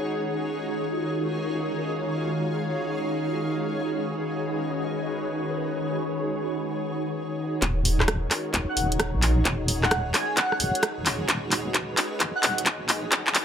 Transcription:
Already playing: string machine D#4 F#4 G#4 B4, ambient pad D#4 G#4 C#5 F#5
0.30 string machine D#3 F4 A#4 C#5
0.91 ambient pad F5
3.73 string machine D#3 G#4 B4 D#5
5.56 string machine C#5
7.62 wobble bass D#1, string machine D#4 F#4 A#4 C#5, ambient pad G#4, kick, clap, closed hi-hat
7.72 ambient pad C#5
7.85 open hi-hat
8.00 cross-stick, clap
8.08 kick, cross-stick, closed hi-hat
8.31 cross-stick, clap, open hi-hat
8.54 wobble bass D#1, kick, clap, closed hi-hat
8.69 digital synth lead F#5
8.77 wobble bass D#1, open hi-hat
8.92 closed hi-hat
9.00 kick, cross-stick, closed hi-hat
9.15 wobble bass A#1
9.22 clap, open hi-hat
9.45 wobble bass D#1, kick, clap, closed hi-hat
9.68 open hi-hat
9.83 digital synth lead F#5, cross-stick, clap
9.91 kick, cross-stick, closed hi-hat
10.14 digital synth lead G#5, cross-stick, clap, open hi-hat
10.37 digital synth lead F#5, kick, clap, closed hi-hat
10.52 cross-stick
10.60 wobble bass D#1, open hi-hat
10.75 closed hi-hat
10.83 kick, cross-stick, closed hi-hat
10.98 wobble bass D#1
11.06 string machine D#4 G#4 B4, clap, open hi-hat
11.29 wobble bass D#1, kick, clap, closed hi-hat
11.52 clap, open hi-hat
11.74 kick, clap, closed hi-hat
11.97 clap, open hi-hat
12.20 wobble bass D#1, kick, clap, closed hi-hat
12.35 digital synth lead F#5
12.43 wobble bass D#1, clap, open hi-hat
12.58 closed hi-hat
12.66 kick, clap, closed hi-hat
12.81 wobble bass A#1
12.89 string machine A#4, clap, open hi-hat
13.12 wobble bass D#1, kick, clap, closed hi-hat
13.27 clap
13.35 clap, open hi-hat

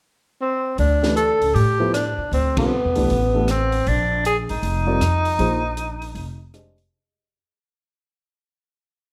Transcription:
0.41 tenor saxophone C4
0.78 upright bass D2, tenor saxophone D4, open hi-hat
1.03 grand piano E3 A3 D4 G4 B4, snare
1.16 tenor saxophone A4, closed hi-hat
1.41 upright bass C#2, open hi-hat
1.55 upright bass A2, tenor saxophone G4, open hi-hat
1.79 grand piano F3 B3 E4 A4 C5
1.94 tenor saxophone D4, cross-stick, closed hi-hat
2.18 muted upright bass stroke
2.31 upright bass D2, tenor saxophone C4, open hi-hat
2.57 grand piano D3 G3 C4 F4 A4, tenor saxophone B3, kick, ride
2.85 upright bass E2
2.96 upright bass C2, grand piano E3 A3 D4 G4 B4, open hi-hat
3.10 upright bass A1, open hi-hat
3.34 grand piano E3 A3 D4 G4 A4
3.48 tenor saxophone C4, cross-stick, closed hi-hat
3.72 open hi-hat
3.87 upright bass A#1, tenor saxophone D4, open hi-hat
4.25 tenor saxophone G#4, closed hi-hat
4.49 upright bass G#1, tenor saxophone D#4, open hi-hat
4.63 upright bass F1, open hi-hat
4.87 grand piano G3 C4 F4 A#4 D5
5.01 upright bass F2, cross-stick, closed hi-hat
5.25 open hi-hat
5.39 upright bass A#1, grand piano F3 A#3 D#4 G#4 C5, open hi-hat
5.77 closed hi-hat
6.02 open hi-hat
6.15 upright bass F1, open hi-hat
6.54 grand piano G#3 D4 G4 C5 D#5, cross-stick, closed hi-hat
6.78 open hi-hat

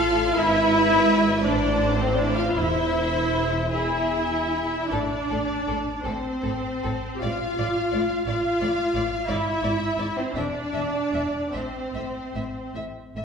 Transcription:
Already playing: double bass section A1, cello section A2, viola section F4, violin section A4 F5
0.37 double bass section G#1, cello section G#2, viola section E4, violin section B4 E5
1.43 double bass section A1, cello section A2, viola section D4, violin section C5 D5
1.97 viola section C4, violin section C5
2.15 viola section D4, violin section D5
2.34 viola section F4, violin section F5
2.52 double bass section E1, cello section E2, viola section E4, violin section C5 E5
3.71 viola section E4, violin section G#4 E5
4.90 double bass section A1, cello section A2, viola section D4, violin section A4 D5
5.30 double bass section A1, cello section A2, violin section A4
5.68 double bass section A1, cello section A2, violin section A4
5.98 viola section D4
6.04 double bass section A1, cello section A2, viola section C4, violin section A4 C5
6.43 double bass section A1, cello section A2, violin section A4
6.83 double bass section A1, cello section A2, violin section A4
7.15 viola section G4
7.22 double bass section A1, cello section A2, viola section F4, violin section D5 F5
7.58 double bass section A1, cello section A2, violin section D5
7.92 double bass section A1, cello section A2, violin section D5
8.26 double bass section A1, cello section A2, viola section F4, violin section D5 F5
8.61 double bass section A1, cello section A2, violin section D5
8.94 double bass section A1, cello section A2, violin section D5
9.28 double bass section G#1, cello section G#2, viola section E4, violin section D5 E5
9.63 double bass section G#1, cello section G#2, violin section D5
9.98 double bass section G#1, cello section G#2, violin section D5
10.18 viola section C4, violin section C5
10.35 double bass section E1, cello section E2, viola section D4, violin section D5 E5
10.73 double bass section E1, cello section E2, violin section E5
11.13 double bass section E1, cello section E2, violin section E5
11.53 double bass section A1, cello section A2, viola section C4, violin section C5 E5
11.94 double bass section A1, cello section A2, violin section E5
12.35 double bass section A1, cello section A2, violin section E5
12.75 double bass section A1, cello section A2, violin section E5
13.15 double bass section A1, cello section A2, violin section E5

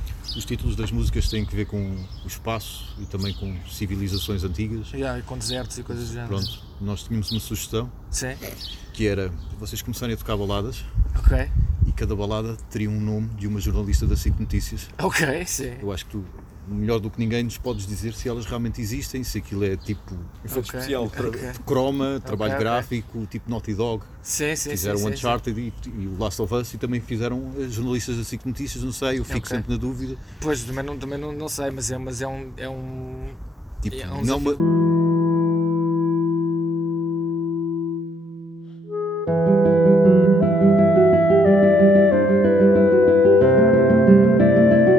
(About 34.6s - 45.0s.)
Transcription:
Already playing: nylon-string guitar E3 G#3 E4, clarinet E4
38.86 clarinet G#4
39.27 nylon-string guitar E3, clarinet B4
39.46 nylon-string guitar G3
39.65 nylon-string guitar E4
39.85 nylon-string guitar G3
40.04 nylon-string guitar F#3
40.24 nylon-string guitar G3
40.41 nylon-string guitar E4, clarinet E5
40.61 nylon-string guitar G3
40.78 nylon-string guitar E4
40.96 nylon-string guitar F#4
41.13 nylon-string guitar E4
41.30 nylon-string guitar G4
41.45 nylon-string guitar G3, clarinet D5
41.63 nylon-string guitar E4
41.79 nylon-string guitar G3
41.95 nylon-string guitar E4
42.11 nylon-string guitar D4, clarinet C5
42.28 nylon-string guitar G3
42.44 nylon-string guitar E4, clarinet B4
42.60 nylon-string guitar G3
42.75 nylon-string guitar E4
42.92 nylon-string guitar F#4
43.08 nylon-string guitar E4
43.25 nylon-string guitar G4
43.41 nylon-string guitar C3, clarinet C5
43.58 nylon-string guitar A3
43.73 nylon-string guitar E4
43.89 nylon-string guitar A3
44.07 nylon-string guitar G3
44.23 nylon-string guitar A3
44.39 nylon-string guitar E4, clarinet D5
44.56 nylon-string guitar A3
44.71 nylon-string guitar E4
44.87 nylon-string guitar F#4

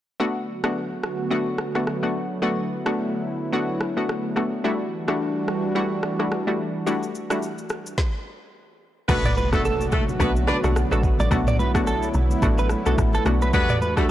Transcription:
0.20 analog synth pad D3 F#3 A3 B3 F#4, synth pluck A3 B3 D4 F#4
0.64 synth pluck A3 B3 D4 F#4, cross-stick
1.03 cross-stick
1.31 synth pluck A3 B3 D4 F#4
1.58 cross-stick
1.75 synth pluck A3 B3 D4 F#4, cross-stick
1.87 cross-stick
2.03 synth pluck A3 B3 D4 F#4
2.42 synth pluck A3 B3 D4 F#4, analog synth pad E4
2.86 synth pluck A3 B3 D4 F#4, cross-stick
3.53 synth pluck A3 B3 D4 F#4
3.81 cross-stick
3.97 synth pluck A3 B3 D4 F#4
4.09 cross-stick
4.36 synth pluck A3 B3 D4 F#4, cross-stick
4.64 analog synth pad E3 G3 D4 F#4, synth pluck G3 A3 D4 E4 F#4
5.08 synth pluck G3 A3 D4 E4 F#4, cross-stick
5.48 cross-stick
5.75 synth pluck G3 A3 D4 E4 F#4
6.03 cross-stick
6.19 synth pluck G3 A3 D4 E4 F#4, cross-stick
6.32 cross-stick
6.47 synth pluck G3 A3 D4 E4 F#4
6.86 synth pluck G3 A3 D4 E4 F#4, shaker
7.03 shaker
7.15 shaker
7.30 synth pluck G3 A3 D4 E4 F#4, cross-stick, shaker
7.43 shaker
7.58 shaker
7.69 cross-stick, shaker
7.86 shaker
7.98 kick, snare
9.08 log drum bass B1, analog synth pad D3 F#3 A3 B3 F#4, synth pluck A3 B3 D4 F#4, horn section B3 B4, kick, crash, impact, low conga, shaker
9.25 clean electric guitar D5, mid tom, shaker
9.37 clean electric guitar B4, high conga, shaker
9.52 synth pluck A3 B3 D4 F#4, horn section A3 A4, kick, cross-stick, shaker
9.65 clean electric guitar A4, shaker
9.81 shaker
9.92 log drum bass A1, horn section A3 A4, kick, cross-stick, high conga, shaker
10.08 high conga, shaker
10.20 log drum bass B1, synth pluck A3 B3 D4 F#4, horn section B3 B4, kick, shaker
10.36 shaker
10.48 horn section D4 D5, clean electric guitar B4, cross-stick, high conga, shaker
10.63 log drum bass B1, synth pluck A3 B3 D4 F#4, cross-stick, shaker
10.76 cross-stick, shaker
10.91 log drum bass A1, synth pluck A3 B3 D4 F#4, clean electric guitar A4, high conga, shaker
11.03 kick, low conga, shaker
11.20 log drum bass A1, clean electric guitar D5, high conga, shaker
11.31 log drum bass B1, synth pluck A3 B3 D4 F#4, analog synth pad E4, kick, low conga, shaker
11.47 clean electric guitar D5, mid tom, shaker
11.59 clean electric guitar B4, high conga, shaker
11.74 synth pluck A3 B3 D4 F#4, kick, cross-stick, shaker
11.87 clean electric guitar A4, shaker
12.03 shaker
12.14 log drum bass B1, high conga, shaker
12.30 high conga, shaker
12.42 log drum bass A1, synth pluck A3 B3 D4 F#4, kick, shaker
12.58 clean electric guitar B4, shaker
12.69 cross-stick, high conga, shaker
12.86 log drum bass B1, synth pluck A3 B3 D4 F#4, clean electric guitar A4, shaker
12.98 log drum bass A1, kick, cross-stick, shaker
13.13 clean electric guitar A4, high conga, shaker
13.25 log drum bass B1, synth pluck A3 B3 D4 F#4, cross-stick, low conga, shaker
13.42 clean electric guitar B4, high conga, shaker
13.53 log drum bass E2, analog synth pad E3 G3 D4 F#4, synth pluck G3 A3 D4 F#4, horn section B3 B4, kick, low conga, shaker
13.69 clean electric guitar D5, mid tom, shaker
13.82 clean electric guitar B4, high conga, shaker
13.97 synth pluck G3 A3 D4 F#4, horn section A3 A4, kick, cross-stick, shaker

